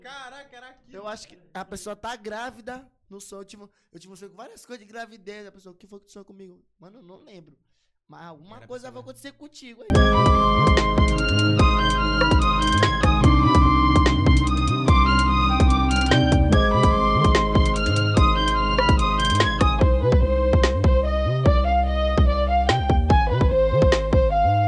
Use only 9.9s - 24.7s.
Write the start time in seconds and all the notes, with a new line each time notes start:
Already playing: C3
9.92 G#1 D#3 G#3 D#4 G#4 D6 G#6, kick, closed hi-hat
9.96 C5 D#5
10.15 C3 B5
10.26 G#1, kick, closed hi-hat
10.36 G#1 C6
10.57 D#3
10.67 G#1, kick, closed hi-hat
10.77 snare
10.98 G#1 C6, kick
11.08 closed hi-hat
11.18 F6, closed hi-hat
11.29 G#2, closed hi-hat
11.39 closed hi-hat
11.59 G#1 C6 D#6, kick, closed hi-hat
11.80 G6
11.90 closed hi-hat
12.00 F6
12.21 B5, cross-stick
12.31 G#1, kick, closed hi-hat
12.42 C6 D#6, closed hi-hat
12.62 G6, closed hi-hat
12.67 closed hi-hat
12.72 G#2, closed hi-hat
12.78 closed hi-hat
12.83 G#6, snare
12.88 G#1
13.03 G#1 G#5 D#6, kick, cross-stick, closed hi-hat
13.21 C2 C3 G3 C4 C6 D6, kick, closed hi-hat
13.25 D4 D#4
13.44 C3 B5
13.55 C2, kick, closed hi-hat
13.65 C2 C6
13.96 C2, kick, closed hi-hat
14.06 snare
14.16 G2
14.26 C2 C6, kick
14.37 closed hi-hat
14.47 D#6, closed hi-hat
14.57 closed hi-hat
14.68 C3, closed hi-hat
14.88 C2 C6 D6, kick, closed hi-hat
15.09 F6
15.19 closed hi-hat
15.29 D#6
15.50 G5
15.60 C2, kick, closed hi-hat
15.70 D6, closed hi-hat
15.91 F6, closed hi-hat
15.96 closed hi-hat
16.01 closed hi-hat
16.06 C3, closed hi-hat
16.11 C3 C4 D#4 D5 G6, snare
16.22 C2
16.32 D#2, kick, closed hi-hat
16.49 G#1 C3 G#3 D#4 G#4 D6 G#6, kick, closed hi-hat
16.54 C5 D#5
16.73 C3 B5
16.83 G#1, kick, closed hi-hat
16.94 G#1 C6
17.14 D#3
17.24 G#1, kick, closed hi-hat
17.35 snare
17.55 G#1 C6, kick
17.66 closed hi-hat
17.76 F6, closed hi-hat
17.86 G#2, closed hi-hat
17.96 closed hi-hat
18.17 G#1 C6 D#6, kick, closed hi-hat
18.38 G6
18.48 closed hi-hat
18.58 F6
18.79 B5, cross-stick
18.89 G#1, kick, closed hi-hat
18.99 C6 D#6, closed hi-hat
19.20 G6, closed hi-hat
19.25 closed hi-hat
19.30 G#2, closed hi-hat
19.35 closed hi-hat
19.40 G#6, snare
19.45 G#1
19.61 G#1 G#5 D#6, kick, cross-stick, closed hi-hat
19.81 C2 C5, kick
20.02 C3 B4
20.12 C2, kick
20.22 C2 C5
20.53 C2, kick
20.63 snare
20.74 G2
20.84 C2 C5, kick
21.05 D#5
21.25 C3
21.46 C2 D5, kick
21.66 F5
21.87 D#5
22.18 C2, kick
22.28 D5
22.49 F5
22.69 C3 G5, snare
22.79 C2
22.90 D#2, kick
23.10 G#1 G#5, kick
23.30 C3 B4
23.41 G#1, kick
23.51 G#1 C5
23.72 D#3
23.82 G#1, kick
23.92 snare
24.13 G#1 C5, kick
24.34 F5
24.44 G#2